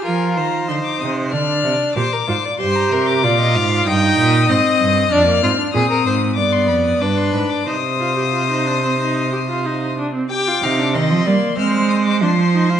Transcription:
X:1
M:4/4
L:1/16
Q:1/4=94
K:Fm
V:1 name="Violin"
a2 b2 c' =d' e'2 f'4 d'4 | c' b c' =d'4- d' e'8 | [K:Cm] f'4 e'4 d' c' =b e' d' c' b d' | e'12- e'2 z2 |
d'4 c'4 f'2 e' d' c'4 |]
V:2 name="Violin"
B2 c6 =d4 c B c d | c2 B2 =d e f2 g4 e4 | [K:Cm] d2 F2 A B c2 d4 =B4 | c12- c2 z2 |
g2 f2 e2 d2 c8 |]
V:3 name="Viola"
F4 E4 =D4 G2 F2 | G4 F4 E4 C4 | [K:Cm] D B, C D C4 =B,4 D4 | E2 F G F E D C E2 G F E2 D C |
G F E D C2 B,2 C4 D2 E F |]
V:4 name="Cello" clef=bass
F,2 E,2 =D,2 C,2 D,2 C,2 B,,2 A,,2 | G,,2 C,2 B,,2 A,,2 G,,2 B,,2 A,,2 G,,2 | [K:Cm] F,,2 A,,2 B,,2 A,,2 G,,2 F,,2 G,,2 A,,2 | C,12- C,2 z2 |
z2 C,2 E, F, G,2 A,4 F,4 |]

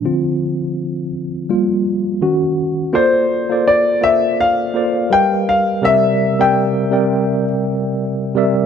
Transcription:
X:1
M:4/4
L:1/16
Q:"Swing 16ths" 1/4=83
K:Bblyd
V:1 name="Grand piano"
z16 | c4 d2 e2 f4 g2 f2 | e3 g6 z6 z |]
V:2 name="Tine electric piano"
[D,CF]6 z2 [G,B,F]4 [_E,_D_G]4 | [B,FAcd]2 z [B,FAcd]2 z [B,FAcd]3 z [B,FAcd]2 [G,G^A=B^df]3 z | [C,G,Bde]2 z [C,G,Bde]2 z [C,G,Bdg]6 z2 [C,G,Bde]2 |]
V:3 name="Tine electric piano" clef=bass
F,12 z4 | z16 | z16 |]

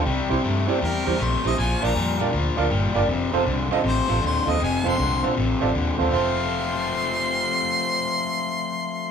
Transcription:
X:1
M:4/4
L:1/16
Q:"Swing" 1/4=158
K:Fmix
V:1 name="Harmonica"
z8 B4 c2 e2 | _a2 b4 z8 z2 | z8 c4 c2 e2 | _a2 c'4 z8 z2 |
c'16- | c'16 |]
V:2 name="Grand piano"
z2 [C=EGc] z3 [CEGd] z3 [CEGc] z3 [CEGc] z | z2 [DFBd] z3 [DFBd] z3 [DFBd] z3 [DFBd] z | z2 [CFAc] z3 [CFAe] z3 [CFAc] z3 [CFAe] z | z2 [CFAc] z3 [CFAc] z3 [CFAd] z3 [CFAc] z |
[CFAc]16- | [CFAc]16 |]
V:3 name="Overdriven electric guitar" clef=bass
[C,G,]2 [C,G,]2 [C,A,]2 [C,A,]2 [C,G,]2 [C,G,]2 [C,A,]2 [C,A,]2 | [B,,F,]2 [B,,F,]2 [B,,G,]2 [B,,G,]2 [B,,F,]2 [B,,F,]2 [B,,G,]2 [B,,G,]2 | [F,,C,]2 [F,,C,]2 [F,,D,]2 [F,,D,]2 [F,,C,]2 [F,,C,]2 [F,,D,]2 [F,,D,]2 | [F,,C,]2 [F,,C,]2 [F,,D,]2 [F,,D,]2 [F,,C,]2 [F,,C,]2 [F,,D,]2 [F,,D,]2 |
[F,A,CF]16- | [F,A,CF]16 |]
V:4 name="Fingered electric bass" clef=bass
C,,2 C,,2 G,,4 =E,,2 E,,2 B,,,2 B,,,2 | B,,,2 B,,,2 F,,4 D,,2 D,,2 G,,,2 G,,,2 | F,,,2 F,,,2 C,,4 A,,,2 A,,,2 E,,2 E,,2 | F,,,2 F,,,2 C,,4 A,,,2 A,,,2 E,,2 E,,2 |
F,,,16- | F,,,16 |]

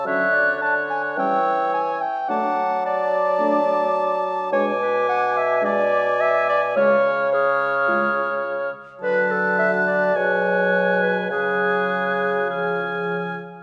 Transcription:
X:1
M:4/4
L:1/8
Q:1/4=107
K:Dlyd
V:1 name="Flute"
f'2 f'2 e'3 z | d'2 d'6 | [K:C#phr] d'4 d'2 d'2 | ^e'2 e'4- e' z |
f'4 f'4 | f'4 ^e'3 z |]
V:2 name="Cor anglais"
c2 c2 c3 z | a2 a6 | [K:C#phr] g4 g4 | c2 c4- c z |
a4 g4 | g4 g3 z |]
V:3 name="Clarinet"
e d a g =g2 ^g =g | f2 d4- d z | [K:C#phr] c B f e d2 e d | c2 G4- G z |
B A e d c3 B | G6- G z |]
V:4 name="French horn section"
[F,C] z3 [=G,C] z3 | [A,D] z3 [A,D] z3 | [K:C#phr] [G,D] z3 [G,D] z3 | [G,^E] z3 [G,E] z3 |
[F,F]4 [F,G]4 | [F,G]4 [^E,G]3 z |]
V:5 name="Bassoon" clef=bass
D,4 E,3 z | F,8 | [K:C#phr] B,,8 | C,6- C, z |
D,4 B,,4 | C,6- C, z |]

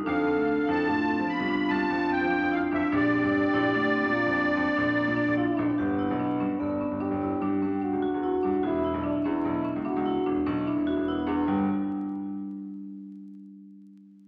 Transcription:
X:1
M:7/4
L:1/16
Q:1/4=147
K:Glyd
V:1 name="Accordion"
=f6 a6 b4 a4 g4 f2 e2 | d24 z4 | z24 z4 | z24 z4 |
z24 z4 |]
V:2 name="French horn"
A8 =F16- F4 | G12 =F4 D6 z2 F4 | B,8 D4 G8 F8 | E4 D2 E6 F6 z2 E4 B,4 |
B,2 z24 z2 |]
V:3 name="Marimba"
D2 =C2 D2 E2 D2 C2 B,2 D2 C2 D2 C2 D2 E2 D2 | D2 =C2 D2 E2 D2 C2 _B,2 D2 C2 D2 B,2 D2 E2 D2 | G2 E2 D2 C2 B,2 C2 D2 E2 D2 C2 D2 F2 E2 D2 | F2 E2 D2 C2 B,2 C2 D2 E2 D2 C2 D2 F2 E2 D2 |
G,2 z24 z2 |]
V:4 name="Grand piano" clef=bass
=F,,3 D,,2 z F,,2 A,,3 =F,2 =C,,3 C,, z F,,3 F, z F,,2 z F,, z | _B,,,3 G,,,2 z B,,,2 D,,3 _B,,2 =F,,3 F,, z B,,,3 B,, z B,,,2 z B,,, z | G,,,3 B,,,3 G,, z G,,,2 z G,,,2 G,,,2 z G,,2 G,,3 C,, z E,,2 z G,, z | E,,,3 B,,,2 z E,,2 B,,,2 z C,, z C,,2 z E,,, z B,,,2 z E,,, z E,,,2 z E,,2 |
G,,,2 z24 z2 |]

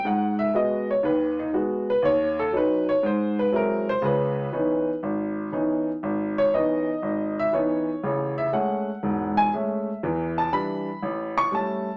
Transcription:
X:1
M:4/4
L:1/16
Q:"Swing" 1/4=120
K:C#m
V:1 name="Upright piano"
f2 e2 d2 c2 B2 D2 z2 B2 | c2 A2 B2 c2 ^B2 =B2 ^A2 ^B2 | B8 z8 | z2 c2 d6 e2 c4- |
c2 e2 f6 g2 e4- | e2 a2 b6 c'2 a3 z |]
V:2 name="Upright piano" clef=bass
G,,4 [G,B,F]2 z2 [D,,D,]4 [G,B,F]2 z2 | D,,4 [F,CD]2 z2 G,,4 [F,G,^B,E]2 z2 | [C,,C,]4 [E,B,CD]2 z2 G,,,4 [E,B,CD]2 z2 | G,,,4 [E,B,CD]2 z2 G,,,4 [E,B,CD]2 z2 |
[A,,,C,]4 [G,A,C]2 z2 [E,,,G,,]4 [G,A,C]2 z2 | [E,,E,]4 [E,=G,=D]2 z2 A,,,4 [G,A,C]2 z2 |]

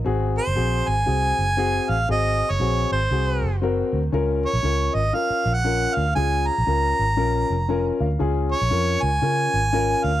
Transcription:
X:1
M:4/4
L:1/16
Q:"Swing" 1/4=118
K:Db
V:1 name="Harmonica"
z2 c4 a8 f2 | e3 d3 c6 z4 | z2 d4 e2 f3 g3 f2 | a2 b12 z2 |
z2 d4 a8 f2 |]
V:2 name="Upright piano"
[CGA]2 z2 [CGA]2 z2 [CGA]2 z2 [CGA]2 z2 | [CGA]2 z2 [CGA]2 z2 [CGA]2 z2 [CGB]2 z2 | [DFB]2 z2 [DFB]2 z2 [DFB]2 z2 [DFB]2 z2 | [DFA]2 z2 [DFB]2 z2 [DFB]2 z2 [DFBa]2 f2 |
[DFA]2 z2 [DFB]2 z2 [DFB]2 z2 [DFB]2 z2 |]
V:3 name="Fingered electric bass" clef=bass
A,,,3 G,,, B,,,2 A,,,2 C,,2 G,,,4 =A,,,2 | A,,,3 G,,, B,,,2 A,,,2 C,,2 G,,,4 =D,,2 | D,,3 B,,, D,,2 A,,,2 z2 B,,,4 =D,,2 | D,,3 B,,, D,,2 A,,,2 B,,,2 F,,,4 =D,,2 |
D,,3 B,,, F,,2 D,,2 D,2 A,,,4 =D,,2 |]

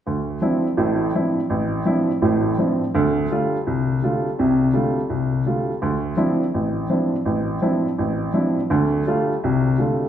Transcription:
X:1
M:4/4
L:1/8
Q:"Swing" 1/4=166
K:Dm
V:1 name="Grand piano" clef=bass
D,,2 [F,CDE] z [A,,,A,,]2 [F,CDE] z | A,,,2 [F,CDE] z [A,,,A,,]2 [F,CDE] z | [D,,D,]2 [D,G,A,F] z C,,2 [D,G,A,F] z | [C,,C,]2 [D,G,A,F] z C,,2 [D,G,A,F] z |
D,,2 [F,CDE] z A,,,2 [F,CDE] z | A,,,2 [F,CDE] z A,,,2 [F,CDE] z | [D,,D,]2 [D,G,A,F] z [C,,C,]2 [D,G,A,F] z |]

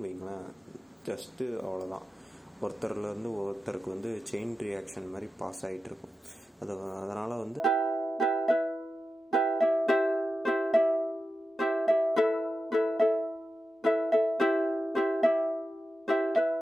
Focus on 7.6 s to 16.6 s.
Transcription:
X:1
M:4/4
L:1/8
Q:"Swing 16ths" 1/4=106
K:C
V:1 name="Ukulele"
[EGBe]2 [EGBe] [EBe]3 [EGBe] [EGe] | [EGce]2 [EGce] [EGe]3 [EGce] [EGe] | [EABe]2 [EABe] [EAe]3 [EABe] [EAe] | [EGce]2 [EGce] [EGe]3 [EGce] [EBe] |]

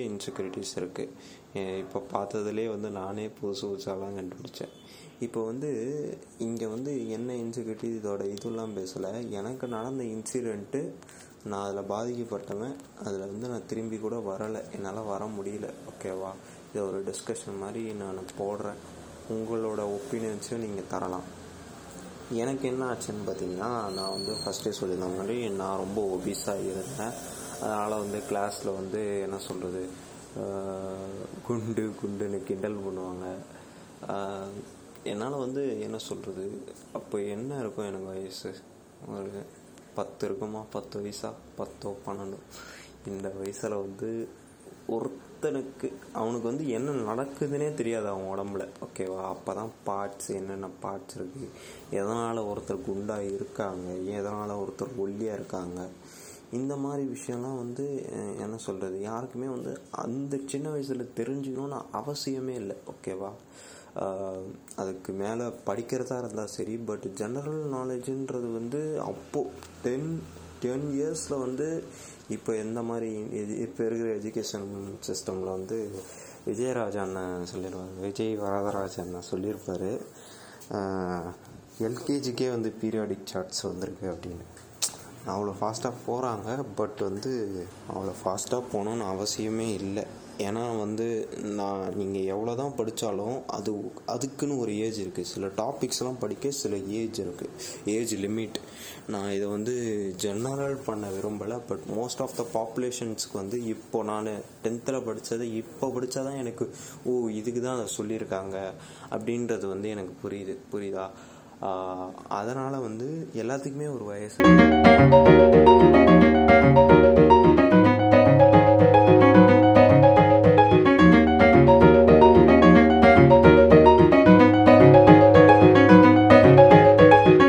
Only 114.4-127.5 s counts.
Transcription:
X:1
M:3/4
L:1/16
Q:1/4=110
K:G#dor
V:1 name="Grand piano"
c z f e z a A z2 a z d | c z f e z a A z2 a z d | B z f d z g G z2 g z c | B z f d z g G z2 g z c |
c z f e z a A z d a z d | c z f e z a A z d a z d | B z f d z g G z c g z c | B z f d z g G z c g z c |]
V:2 name="Marimba"
D z2 c z c F c A F E z | D z2 c z c F c A F E z | D z2 c z c G c B G F z | D z2 c z c G c B G F z |
D z2 c E c F c A F E z | D z2 c E c F c A F E z | D z2 c F c G c B G F z | D z2 c F c G c B G F z |]
V:3 name="Cello" clef=bass
E, A, z A, C, z D, z D, z D, C | E, A, z A, C, z D, z D, z D, C | F, B, z B, C, z D, z D, z D, C | F, B, z B, C, z D, z D, z D, C |
E, A, z A, C, z D, z D, z D, C | E, A, z A, C, z D, z D, z D, C | F, B, z B, C, z D, z D, z D, C | F, B, z B, C, z D, z D, z D, C |]
V:4 name="Bass clarinet" clef=bass
D,,12- | D,,12 | G,,12- | G,,12 |
D,,12- | D,,12 | G,,12- | G,,12 |]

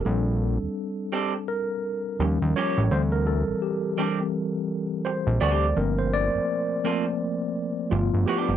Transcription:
X:1
M:4/4
L:1/16
Q:"Swing 16ths" 1/4=84
K:Gdor
V:1 name="Clean electric guitar"
z6 [G,CDA] z6 z [F,B,_DG]2 | z6 [G,CDG] z6 z [G,CDG]2 | z6 [B,CFA] z6 z [F,=B,DG]2 |]
V:2 name="Tine electric piano"
z8 B6 _d2 | c B A2 G2 z6 c2 d2 | B c d6 z4 F2 G2 |]
V:3 name="Tine electric piano"
[G,CDA]12 [F,G,_D]4 | [E,G,C]2 z4 [E,G,C]2 z8 | [F,A,B,C]6 [F,A,B,C]2 z4 [F,A,=B,]4 |]
V:4 name="Analog synth bass" clef=bass
B,,,3 _E,, z8 E,, E,, z A,,, | D,,3 B,,, z8 z B,,, D,,2 | G,,,3 G,,, z8 G,,, G,,, z G,,, |]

